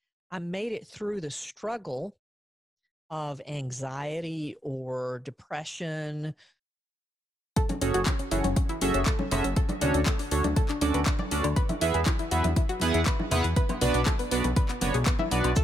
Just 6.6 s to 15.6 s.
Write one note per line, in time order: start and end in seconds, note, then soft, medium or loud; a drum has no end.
7.56 7.66 A4 medium
7.56 kick loud
7.56 closed hi-hat medium
7.69 7.78 C#4 medium
7.69 closed hi-hat soft
7.69 high conga medium
7.81 7.92 F#1 medium
7.81 7.91 C#4 medium
7.81 8.00 C#4 medium
7.81 8.00 F#4 medium
7.81 8.00 G#4 medium
7.81 8.00 A4 medium
7.81 8.00 C#5 loud
7.81 open hi-hat loud
7.94 8.04 F#1 medium
7.94 8.03 F#4 medium
7.94 closed hi-hat medium
8.06 8.16 C#4 medium
8.06 kick loud
8.06 clap loud
8.06 closed hi-hat medium
8.06 high conga medium
8.19 8.28 C#4 medium
8.19 closed hi-hat soft
8.31 8.42 F#1 medium
8.31 8.43 C#4 medium
8.31 8.41 E4 medium
8.31 8.43 F#4 medium
8.31 8.43 G#4 medium
8.31 8.43 A4 medium
8.31 8.43 C#5 medium
8.31 open hi-hat medium
8.44 8.54 F#1 medium
8.44 8.53 C#4 medium
8.44 closed hi-hat soft
8.44 high conga medium
8.56 8.66 C#4 medium
8.56 kick loud
8.56 closed hi-hat medium
8.69 8.78 E4 medium
8.69 closed hi-hat soft
8.81 8.92 F#1 medium
8.81 9.00 C#4 medium
8.81 8.91 C#4 medium
8.81 9.00 F#4 medium
8.81 9.00 G#4 medium
8.81 9.00 A4 medium
8.81 9.00 E5 loud
8.81 open hi-hat loud
8.81 high conga medium
8.94 9.04 F#1 medium
8.94 9.03 C#4 medium
8.94 closed hi-hat medium
9.06 9.16 A4 loud
9.06 kick loud
9.06 clap loud
9.06 closed hi-hat medium
9.19 9.28 C#4 medium
9.19 high conga medium
9.31 9.42 F#1 medium
9.31 9.43 C#4 medium
9.31 9.41 C#4 medium
9.31 9.43 F#4 medium
9.31 9.43 G#4 medium
9.31 9.43 A4 medium
9.31 9.43 E5 loud
9.31 open hi-hat loud
9.31 low conga medium
9.31 high woodblock medium
9.44 9.54 F#1 medium
9.44 9.53 C#4 medium
9.44 closed hi-hat soft
9.56 9.66 A4 medium
9.56 kick loud
9.56 closed hi-hat medium
9.69 9.78 D4 medium
9.69 closed hi-hat soft
9.69 high conga medium
9.81 9.92 D2 medium
9.81 10.00 C#4 medium
9.81 10.00 D4 medium
9.81 9.91 D4 medium
9.81 10.00 F#4 medium
9.81 10.00 A4 medium
9.81 10.00 C#5 loud
9.81 open hi-hat loud
9.81 low conga medium
9.94 10.04 D2 medium
9.94 10.03 D4 medium
9.94 closed hi-hat soft
10.06 10.16 A4 medium
10.06 kick loud
10.06 clap loud
10.06 closed hi-hat medium
10.06 high conga medium
10.19 10.28 D4 medium
10.19 open hi-hat medium
10.31 10.42 D2 medium
10.31 10.43 C#4 medium
10.31 10.43 D4 medium
10.31 10.41 D4 medium
10.31 10.43 F#4 medium
10.31 10.43 A4 medium
10.31 10.43 C#5 medium
10.31 open hi-hat loud
10.44 10.54 D2 medium
10.44 10.53 D4 medium
10.44 closed hi-hat soft
10.44 high conga medium
10.56 10.66 A4 medium
10.56 kick loud
10.56 closed hi-hat medium
10.69 10.78 D4 medium
10.69 clap soft
10.69 closed hi-hat soft
10.81 10.92 D2 medium
10.81 11.00 C#4 medium
10.81 10.91 D4 medium
10.81 11.00 D4 medium
10.81 11.00 F#4 medium
10.81 11.00 A4 medium
10.81 11.00 D5 loud
10.81 open hi-hat loud
10.81 high conga medium
10.94 11.04 D2 medium
10.94 11.03 B4 medium
10.94 closed hi-hat soft
11.06 11.16 D4 medium
11.06 kick loud
11.06 clap loud
11.06 closed hi-hat medium
11.19 11.28 D5 medium
11.19 high conga medium
11.31 11.42 D2 medium
11.31 11.43 C#4 medium
11.31 11.41 D4 medium
11.31 11.43 D4 medium
11.31 11.43 F#4 medium
11.31 11.43 A4 medium
11.31 11.43 D5 loud
11.31 open hi-hat loud
11.44 11.54 D2 medium
11.44 11.53 D4 medium
11.44 closed hi-hat soft
11.44 high woodblock medium
11.56 11.66 B4 medium
11.56 kick loud
11.56 closed hi-hat medium
11.69 11.78 E4 medium
11.69 closed hi-hat soft
11.69 high conga medium
11.81 11.92 E2 medium
11.81 12.00 B3 medium
11.81 11.91 E4 medium
11.81 12.00 E4 medium
11.81 12.00 G#4 medium
11.81 12.00 B4 medium
11.81 12.00 E5 loud
11.81 open hi-hat loud
11.94 12.04 E2 medium
11.94 12.03 G#4 medium
11.94 closed hi-hat soft
12.06 12.16 E4 medium
12.06 kick loud
12.06 clap loud
12.06 closed hi-hat medium
12.06 high conga medium
12.19 12.28 E4 medium
12.19 closed hi-hat soft
12.31 12.42 E2 medium
12.31 12.43 B3 medium
12.31 12.43 E4 medium
12.31 12.41 F#4 medium
12.31 12.43 G#4 medium
12.31 12.43 B4 medium
12.31 12.43 E5 medium
12.31 open hi-hat loud
12.44 12.54 E2 medium
12.44 12.53 E4 medium
12.44 closed hi-hat soft
12.44 high conga medium
12.56 12.66 E4 medium
12.56 kick loud
12.56 closed hi-hat medium
12.69 12.78 F#4 medium
12.69 closed hi-hat soft
12.80 12.92 E2 medium
12.80 13.00 B3 loud
12.80 12.91 E4 medium
12.80 13.00 E4 medium
12.80 13.00 G#4 medium
12.80 13.00 B4 medium
12.80 13.00 F#5 loud
12.80 open hi-hat loud
12.80 high conga medium
12.94 13.04 E2 medium
12.94 13.03 E4 medium
12.94 closed hi-hat soft
13.06 13.16 B4 medium
13.06 kick loud
13.06 clap loud
13.06 closed hi-hat medium
13.19 13.28 E4 medium
13.19 high conga medium
13.31 13.42 E2 medium
13.31 13.43 B3 loud
13.31 13.43 E4 medium
13.31 13.41 E4 medium
13.31 13.43 G#4 medium
13.31 13.43 B4 medium
13.31 13.43 F#5 loud
13.31 open hi-hat loud
13.31 low conga medium
13.31 high woodblock medium
13.44 13.54 E2 medium
13.44 13.53 E4 medium
13.44 closed hi-hat soft
13.56 13.66 B4 medium
13.56 kick loud
13.56 closed hi-hat medium
13.69 13.78 B3 medium
13.69 closed hi-hat soft
13.69 high conga medium
13.69 high woodblock medium
13.81 13.92 B1 medium
13.81 14.00 B3 medium
13.81 13.91 B3 medium
13.81 14.00 D4 medium
13.81 14.00 F#4 medium
13.81 14.00 B4 medium
13.81 14.00 D5 loud
13.81 open hi-hat loud
13.81 low conga medium
13.94 14.04 B1 medium
13.94 14.03 B3 medium
13.94 closed hi-hat soft
14.06 14.16 A4 medium
14.06 kick loud
14.06 clap loud
14.06 closed hi-hat medium
14.06 high conga medium
14.19 14.28 B3 medium
14.19 open hi-hat medium
14.31 14.42 B1 medium
14.31 14.43 B3 medium
14.31 14.41 B3 medium
14.31 14.43 D4 medium
14.31 14.43 F#4 medium
14.31 14.43 B4 medium
14.31 14.43 D5 medium
14.31 open hi-hat loud
14.44 14.54 B1 medium
14.44 14.53 B3 medium
14.44 closed hi-hat soft
14.44 high conga medium
14.56 14.66 B4 medium
14.56 kick loud
14.56 closed hi-hat medium
14.69 14.78 B3 medium
14.69 clap soft
14.69 closed hi-hat soft
14.81 14.92 F#1 medium
14.81 14.93 B3 medium
14.81 14.91 B3 medium
14.81 14.93 D4 medium
14.81 14.93 F#4 medium
14.81 14.93 B4 medium
14.81 14.93 C#5 medium
14.81 open hi-hat loud
14.81 high conga medium
14.94 15.04 B1 medium
14.94 15.03 G#4 medium
14.94 closed hi-hat soft
15.06 15.16 B3 medium
15.06 kick loud
15.06 clap loud
15.06 closed hi-hat medium
15.19 15.28 E4 medium
15.19 high conga medium
15.31 15.42 B1 medium
15.31 15.50 B3 medium
15.31 15.41 B3 medium
15.31 15.50 D4 medium
15.31 15.50 F#4 medium
15.31 15.50 B4 medium
15.31 15.50 D5 medium
15.31 open hi-hat loud
15.44 15.54 B1 medium
15.44 15.53 B3 medium
15.44 closed hi-hat soft
15.44 high woodblock medium
15.56 15.64 F#3 medium
15.56 15.64 C#4 medium
15.56 15.64 A4 loud
15.56 kick loud
15.56 closed hi-hat medium
15.56 maracas soft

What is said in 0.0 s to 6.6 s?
I made it through the struggle of anxiety or depression